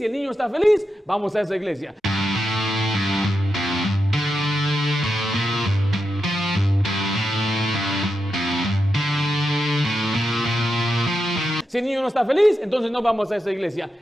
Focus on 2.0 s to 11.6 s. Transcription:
\new Staff \with { instrumentName = "Distorted electric guitar" } { \clef bass \time 4/4 \key g \minor \tempo 4 = 100 g,8 a,4 g,8 g,8 f,8 g,8 d8~ | d4 a,8 bes,8 g,8 g,8 f8 g,8 | g,8 a,4 g,8 g,8 f,8 g,8 d8~ | d4 a,8 bes,8 bes,4 f8 ees8 | }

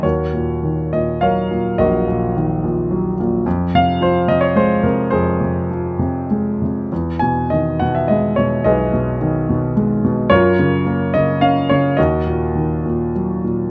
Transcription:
<<
  \new Staff \with { instrumentName = "Grand piano" } { \time 3/4 \key f \phrygian \tempo 4 = 106 << { des''4. ees''8 f''4 | ees''2~ ees''8 r8 | r8 f''8 c''8 ees''16 des''16 c''8 bes'8 | c''2 r4 |
r8 gis''8 dis''8 ges''16 e''16 dis''8 des''8 | dis''2 r4 | des''4 r8 ees''8 f''8 des''8 | ees''2 r4 | } \\ { <ges' bes'>4. r8 <bes' des''>4 | <ges' bes'>2~ <ges' bes'>8 r8 | r2. | aes'2 r4 |
r2. | <gis' b'>2 r4 | <f' bes'>4. r4. | <ges' bes'>2 r4 | } >> }
  \new Staff \with { instrumentName = "Grand piano" } { \clef bass \time 3/4 \key f \phrygian ees,8 bes,8 ees8 bes,8 ges8 bes,8 | bes,,8 bes,8 ees8 bes,8 ges8 bes,8 | f,8 c8 f8 c8 aes8 c8 | f,8 c8 f8 c8 aes8 c8 |
e,8 b,8 dis8 b,8 gis8 b,8 | b,,8 b,8 dis8 b,8 gis8 b,8 | ges,8 des8 bes8 des8 des'8 des8 | ees,8 bes,8 ees8 bes,8 ges8 bes,8 | }
>>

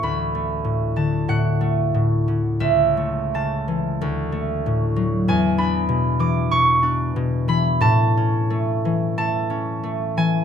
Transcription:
<<
  \new Staff \with { instrumentName = "Harp" } { \time 4/4 \key a \major \tempo 4 = 92 b''4. a''8 fis''2 | e''4 a''2. | gis''8 b''4 d'''8 cis'''4. b''8 | a''2 a''4. gis''8 | }
  \new Staff \with { instrumentName = "Harp" } { \clef bass \time 4/4 \key a \major <d, a>8 a8 a,8 d8 a,8 a8 a,8 d8 | cis,8 a8 cis8 e8 d,8 a8 a,8 fis8 | e,8 d'8 b,8 e8 b,8 d'8 b,8 e8 | a,8 cis'8 a8 e8 a8 cis'8 a8 e8 | }
>>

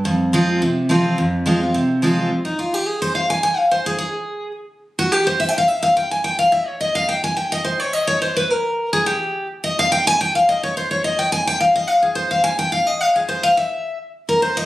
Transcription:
\new Staff \with { instrumentName = "Steel-string acoustic guitar" } { \time 4/4 \key f \minor \tempo 4 = 213 << { r4 <f aes c' f'>4 r4 <f aes c' f'>4 | r4 <f aes c' f'>8 <c' f'>8 r4 <f aes c' f'>4 | r8 ees'8 f'8 g'8 aes'8 c''8 f''8 aes''8 | aes''8 f''8 c''8 aes'8 aes'2 |
r4. ges'8 g'8 c''8 \tuplet 3/2 { e''8 g''8 f''8 } | e''8 f''8 g''8 aes''8 g''8 f''8 e''8 des''8 | ees''8 f''8 g''8 aes''8 g''8 ees''8 c''8 des''8 | ees''8 des''8 c''8 b'8 bes'4. aes'8 |
g'4. r8 ees''8 f''8 g''8 aes''8 | g''8 f''8 ees''8 des''8 c''8 des''8 ees''8 g''8 | aes''8 g''8 f''8 ees''8 f''8 aes'8 c''8 f''8 | aes''8 g''8 f''8 ees''8 f''8 aes'8 c''8 f''8 |
e''4. r4 bes'8 c''8 ees''8 | } \\ { f,2 c2 | f,2 c2 | r1 | r1 |
r1 | r1 | r1 | r1 |
r1 | r1 | r1 | r1 |
r1 | } >> }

